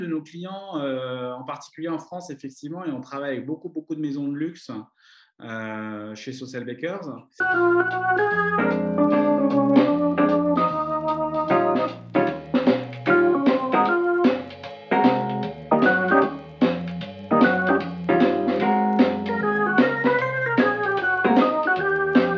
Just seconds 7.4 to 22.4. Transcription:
7.40 F#4
7.51 A#1 F4, open hi-hat
7.80 F#4
7.91 closed hi-hat
8.17 G#4, open hi-hat
8.31 F2, open hi-hat
8.58 G#3 C4 D4 A#4
8.71 closed hi-hat
8.98 D4
9.10 D2 G#3 C4 D4, open hi-hat
9.38 C#4
9.50 C2 C#4, closed hi-hat
9.76 D4, snare, ride
9.90 F2
10.18 G#3 C4 D4
10.29 closed hi-hat
10.56 D#4, snare, open hi-hat
10.68 D#2, open hi-hat
11.08 closed hi-hat
11.34 open hi-hat
11.48 A#1 D#3 G3 C#4 F4, open hi-hat
11.75 snare
11.88 closed hi-hat
12.14 D#3 G3 C#4 F4, open hi-hat
12.27 D#2, ride
12.54 snare
12.66 B1, snare, hi-hat pedal, ride
12.93 ride
13.06 A#1 D#3 G3 C#4 F4, ride
13.10 F4
13.33 A#1 C#4
13.46 A1 C4, snare, hi-hat pedal, ride
13.72 G#3 C4 D#4 F#4 A#4, ride
13.85 G#1 F4, ride
14.24 F#1, snare, hi-hat pedal, ride
14.50 ride
14.63 G#1, ride
14.91 G#3 C4 F#4 A#4
15.03 C2, snare, hi-hat pedal, ride
15.29 ride
15.43 D#2, ride
15.71 D#3 G3 A#3 D#4
15.81 G2, snare, hi-hat pedal, ride
15.86 F#3 F#4
16.08 G3 C#4 D#4 G4, ride
16.22 D#2, ride
16.61 F2, snare, hi-hat pedal, ride
16.87 ride
17.01 G2, ride
17.31 D#3 G3 A#3 D#4
17.40 F#2, snare, hi-hat pedal, ride
17.44 F#3 F#4
17.67 G3 C#4 D#4 G4, ride
17.80 F2, ride
18.09 D#3 G3 C#4 F4
18.18 G2, snare, hi-hat pedal, ride
18.47 snare
18.60 G#2 G#3 C4 F#4 A#4, ride
18.99 F#2, snare, hi-hat pedal, ride
19.26 A#4, ride
19.39 D#2
19.43 G#4
19.66 F#4
19.77 C#2, snare, hi-hat pedal, ride
19.82 A#4
20.04 B4, snare, ride
20.18 C2 C5, ride
20.46 A#4
20.57 A#1 G#4, snare, hi-hat pedal, ride
20.83 G4, ride
20.97 F#1, ride
21.02 F#4
21.24 G#3 A#3 C4 F#4 A#4
21.36 G#1, snare, hi-hat pedal, ride
21.42 D#4
21.63 ride
21.67 F#4
21.76 D#2, ride
21.80 G4
22.15 F2, snare, hi-hat pedal, ride

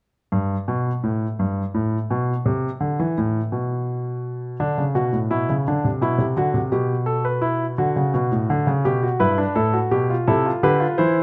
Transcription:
0.32 G2
0.68 B2
1.03 A2
1.39 G2
1.74 A2
2.10 B2
2.46 C3
2.80 D3
3.00 E3
3.18 A2
3.52 B2
4.60 D3 D4
4.78 C#3
4.95 B2 F#4
5.13 A2
5.31 B2 E4
5.49 C#3
5.68 D3 D4
5.85 C3
6.01 B2 E4
6.18 C3
6.37 D3 F#4
6.54 C3
6.72 B2 G4
7.06 A4
7.25 B4
7.42 E4
7.78 D3 F#4
7.96 C#3
8.14 B2
8.32 A2
8.50 D3
8.67 C#3
8.85 B2 G4
9.03 F#4
9.20 G2 E4 B4
9.38 D4
9.56 A2 E4 A4
9.73 F#4
9.91 B2 G4
10.10 F4
10.27 C3 E4 A4
10.46 F4
10.63 D3 G4 B4
10.80 F4
10.98 E3 E4 C5

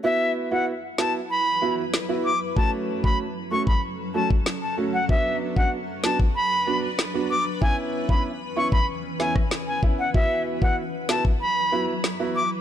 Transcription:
0.04 F#3 B3 E4 F#4 B4 E5
0.51 B3 E4 F#4 F#5
0.98 B3 E4 F#4 A5, snare
1.30 B5
1.62 B3 E4 F#4
1.94 snare
2.09 B3 E4 F#4
2.25 D6
2.56 A3 C#4 F#4 A4 A5, kick
3.04 A3 C#4 F#4 B5, kick
3.51 A3 C#4 F#4 C#6
3.67 B5, kick
4.14 A3 C#4 F#4 A5
4.30 kick
4.46 snare
4.62 A5
4.77 A3 C#4 F#4
4.93 F#5
5.09 B3 D4 F#4 B4 E5, kick
5.56 B3 D4 F#4 F#5, kick
6.03 B3 D4 F#4 A5, snare
6.20 kick
6.35 B5
6.67 B3 D4 F#4
6.99 snare
7.14 B3 D4 F#4
7.30 D6
7.61 E3 B3 C#4 E4 G#5, kick
8.09 B3 C#4 E4 B5, kick
8.56 B3 C#4 E4 C#6
8.72 B5, kick
9.19 B3 C#4 E4 G#5, snare
9.36 kick, cross-stick
9.51 snare
9.67 G#5
9.83 B3 C#4 E4, kick
9.99 F#5
10.14 F#3 B3 E4 F#4 E5, kick
10.61 B3 E4 F#4 F#5, kick
11.09 B3 E4 F#4 A5, snare
11.25 kick
11.41 B5
11.72 B3 E4 F#4
12.04 snare
12.19 B3 E4 F#4
12.36 D6

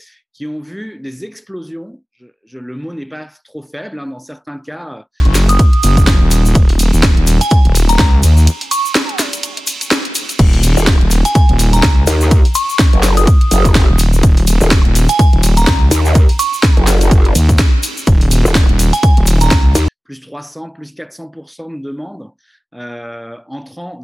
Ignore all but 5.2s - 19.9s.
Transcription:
5.25 F#1, closed hi-hat
5.35 snare, open hi-hat, ride, shaker
5.49 D#6, closed hi-hat, shaker
5.59 kick, closed hi-hat, ride, shaker
5.73 closed hi-hat
5.83 F#1, open hi-hat, ride, shaker
5.97 kick, closed hi-hat, shaker
6.07 kick, snare, closed hi-hat, ride, shaker
6.21 D#1
6.31 open hi-hat, ride, shaker
6.45 shaker
6.55 D#1, kick, closed hi-hat, ride, shaker
6.69 open hi-hat
6.79 open hi-hat, ride, shaker
6.93 D#1, shaker
7.03 kick, snare, closed hi-hat, ride, shaker
7.17 D#1, closed hi-hat
7.27 open hi-hat, ride, shaker
7.41 G#5, closed hi-hat, shaker
7.51 G#5, kick, closed hi-hat, ride, shaker
7.65 D#1, closed hi-hat
7.75 open hi-hat, ride, shaker
7.89 A#5, closed hi-hat, shaker
7.99 C#2 A#5, kick, snare, closed hi-hat, ride, shaker
8.23 D#2, open hi-hat, ride, shaker
8.37 shaker
8.47 closed hi-hat, ride, shaker
8.61 open hi-hat
8.71 C#6, open hi-hat, ride, shaker
8.85 shaker
8.95 snare, closed hi-hat, ride, shaker
9.09 closed hi-hat
9.19 snare, open hi-hat, ride, shaker
9.33 closed hi-hat, shaker
9.43 closed hi-hat, ride, shaker
9.57 closed hi-hat
9.67 open hi-hat, ride, shaker
9.81 closed hi-hat, shaker
9.91 snare, closed hi-hat, ride, shaker
10.05 closed hi-hat
10.15 open hi-hat, ride, shaker
10.29 closed hi-hat, shaker
10.39 D#1, kick, closed hi-hat, crash, ride, shaker
10.53 open hi-hat
10.63 open hi-hat, ride, shaker
10.77 D#1, shaker
10.87 kick, snare, closed hi-hat, ride, shaker
11.01 D#1, closed hi-hat
11.11 open hi-hat, ride, shaker
11.25 G#5, closed hi-hat, shaker
11.35 G#5, kick, closed hi-hat, ride, shaker
11.49 D#1, closed hi-hat
11.59 open hi-hat, ride, shaker
11.73 A#5, closed hi-hat, shaker
11.83 C#2 A#5, kick, snare, closed hi-hat, ride, shaker
12.07 D#2, open hi-hat, ride, shaker
12.21 shaker
12.31 kick, closed hi-hat, ride, shaker
12.45 open hi-hat
12.55 C#6, open hi-hat, ride, shaker
12.69 shaker
12.79 kick, snare, closed hi-hat, shaker
12.93 F#1, closed hi-hat
13.03 snare, open hi-hat, ride, shaker
13.17 D#6, closed hi-hat, shaker
13.27 kick, closed hi-hat, ride, shaker
13.41 closed hi-hat
13.51 F#1, open hi-hat, ride, shaker
13.65 kick, closed hi-hat, shaker
13.75 kick, snare, closed hi-hat, ride, shaker
13.89 D#1
13.99 open hi-hat, ride, shaker
14.13 shaker
14.23 D#1, kick, closed hi-hat, ride, shaker
14.37 open hi-hat
14.47 open hi-hat, ride, shaker
14.61 D#1, shaker
14.71 kick, snare, closed hi-hat, ride, shaker
14.85 D#1, closed hi-hat
14.95 open hi-hat, ride, shaker
15.09 G#5, closed hi-hat, shaker
15.19 G#5, kick, closed hi-hat, ride, shaker
15.33 D#1, closed hi-hat
15.43 open hi-hat, ride, shaker
15.57 A#5, closed hi-hat, shaker
15.67 C#2, kick, snare, closed hi-hat, shaker
15.91 D#2, open hi-hat, ride, shaker
16.05 shaker
16.15 kick, closed hi-hat, ride, shaker
16.29 open hi-hat
16.39 C#6, open hi-hat, ride, shaker
16.53 shaker
16.63 kick, snare, closed hi-hat, ride, shaker
16.77 F#1, closed hi-hat
16.87 snare, open hi-hat, ride, shaker
17.01 closed hi-hat, shaker
17.11 F#1, kick, closed hi-hat, ride, shaker
17.25 closed hi-hat
17.35 D#2, open hi-hat, ride, shaker
17.49 kick, closed hi-hat, shaker
17.58 kick, snare, closed hi-hat, ride, shaker
17.83 open hi-hat, ride, shaker
17.97 shaker
18.07 D#1, kick, closed hi-hat, ride, shaker
18.21 open hi-hat
18.31 open hi-hat, ride, shaker
18.45 D#1, shaker
18.55 kick, snare, closed hi-hat, shaker
18.69 D#1, closed hi-hat
18.79 open hi-hat, ride, shaker
18.93 G#5, closed hi-hat, shaker
19.03 G#5, kick, closed hi-hat, ride, shaker
19.17 D#1, closed hi-hat
19.27 open hi-hat, ride, shaker
19.41 A#5, closed hi-hat, shaker
19.51 C#2 A#5, kick, snare, closed hi-hat, ride, shaker
19.75 D#2, open hi-hat, ride, shaker

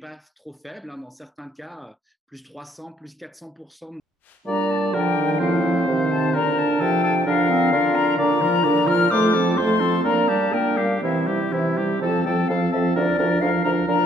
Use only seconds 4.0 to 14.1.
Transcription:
4.46 A#2 G3 D4 D5 A#5
4.71 A5
4.94 D3 F3 D4 A#4 G5
5.17 D#3
5.34 G5
5.40 A2 F3 C4 C5 F5
5.64 F3
5.88 C3 D#3 C4
6.11 A5
6.34 A#2 D3 D4 A#4 A#5
6.58 A5
6.80 C3 F3 A4 G5
7.03 A4
7.26 D3 F3 D4 A#4 F5
7.49 C4
7.72 D3 D4 F4 A#4
7.95 A#5
8.18 A#2 D3 D4 D5 A#5
8.41 F3 F4 A#4
8.63 A#2 D3 D4 D5
8.87 F3 F4 A#4 F6
9.10 F2 A3 F4 C5 D6
9.34 F3 C4 A4
9.57 F2 A3 F4 C5 C6
9.80 F3 C4 A4
10.04 A#2 A#3 D4 A#4 A#5
10.28 G3 A#3 G4 A5
10.52 A#2 A#3 D4 A#4 G5
10.77 G3 A#3 G4 F5
11.02 C3 E3 C4 E4 E5
11.27 G3 E4 G4
11.52 C3 E3 C4 E4
11.77 G3 E4 G4
12.01 F2 F3 C4 A4 A5
12.25 F2 F3 C4 A4 G5
12.48 F2 F3 C4 A4 F5
12.72 F2 F3 C4 A4 E5
12.95 D2 F3 D4 A#4 D5
13.18 D2 F3 D4 A#4
13.41 D2 F3 D4 A#4 F5
13.64 D2 F3 D4 A#4 A#5
13.87 A#2 F3 D4 A#4 A#5

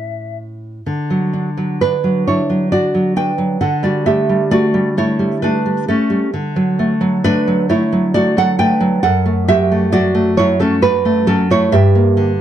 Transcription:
Already playing: A2 C#4 E4 E5
0.86 D3
1.10 F#3
1.33 D4
1.57 F#3
1.81 D4 B4
2.04 F#3
2.27 D4 E4 C#5
2.50 F#3
2.72 D4 F#4 D5
2.94 F#3
3.16 D4 B4 G5
3.38 F#3
3.61 D3 A4 F#5
3.83 G3 F#4 D5
4.06 A3 G4 E5
4.29 G3
4.51 A3 F#4 D5
4.74 G3
4.97 A3 E4 C#5
5.19 G3
5.42 A3 D4 B4
5.66 G3
5.88 A3 C#4 A4
6.10 G3
6.34 D3
6.56 F#3
6.79 A3
7.01 F#3
7.24 A3 D4 B4
7.47 F#3
7.69 A3 E4 C#5
7.92 F#3
8.14 A3 F#4 D5
8.37 F#3 A4 F#5
8.59 A3 B4 G5
8.80 F#3
9.03 F#2 A4 F#5
9.26 A3
9.48 F#3 G4 E5
9.71 A3
9.92 F#3 F#4 D5
10.15 A3
10.37 F#3 E4 C#5
10.60 A3 C#4 A4
10.82 F#3 D4 B4
11.05 A3
11.27 F#3 C#4 A4
11.50 A3 E4 C#5
11.72 G2 G4 E5
11.95 A#3
12.17 D3

